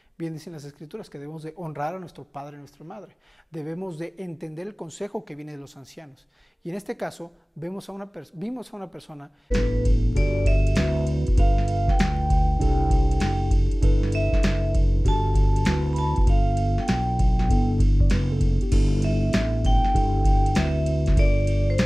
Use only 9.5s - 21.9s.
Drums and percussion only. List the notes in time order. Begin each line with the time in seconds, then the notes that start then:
9.54 snare, hi-hat pedal, ride
9.85 kick, ride
10.16 kick, ride
10.45 kick, ride
10.67 ride
10.76 snare, hi-hat pedal, ride
11.07 ride
11.27 kick, ride
11.38 kick, ride
11.58 snare
11.68 ride
11.88 kick, snare
11.99 snare, hi-hat pedal, ride
12.30 kick, ride
12.60 kick, ride
12.90 kick, ride
13.11 ride
13.20 snare, hi-hat pedal, ride
13.51 kick, ride
13.71 ride
13.82 kick, ride
14.03 snare
14.12 ride
14.33 kick, snare
14.43 snare, hi-hat pedal, ride
14.75 kick, ride
15.05 kick, ride
15.35 kick, ride
15.56 ride
15.65 snare, hi-hat pedal, ride
15.96 ride
16.16 kick, ride
16.27 kick, ride
16.57 ride
16.78 snare
16.88 snare, hi-hat pedal, ride
17.19 kick, ride
17.39 snare
17.50 kick, ride
17.80 kick, ride
18.00 kick
18.10 snare, hi-hat pedal, ride
18.41 kick, ride
18.61 ride
18.72 kick, crash, ride
19.02 ride
19.33 snare, hi-hat pedal, ride
19.65 kick, ride
19.85 snare
19.95 kick, ride
20.25 kick, ride
20.46 ride
20.55 snare, hi-hat pedal, ride
20.86 ride
21.06 kick, snare, ride
21.17 kick, ride
21.47 ride
21.78 snare, hi-hat pedal, ride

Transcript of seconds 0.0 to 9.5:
Bien dicen las escrituras que debemos de honrar a nuestro padre y nuestra madre. Debemos de entender el consejo que viene de los ancianos. Y en este caso vemos a una vimos a una persona